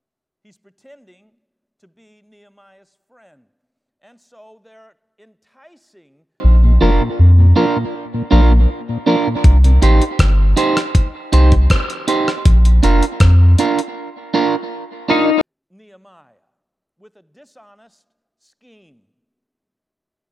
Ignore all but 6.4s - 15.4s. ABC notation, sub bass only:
X:1
M:4/4
L:1/16
Q:1/4=80
K:Bbmix
V:1 name="Sub bass" clef=bass
B,,,2 F,,, z F,,2 z4 B,,,2 z4 | C,,2 =A,,, z G,,,2 z4 C,,2 z4 | B,,,2 F,,, z F,,2 z8 z2 |]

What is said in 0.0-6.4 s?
He's pretending to be Nehemiah's friend. And so they're enticing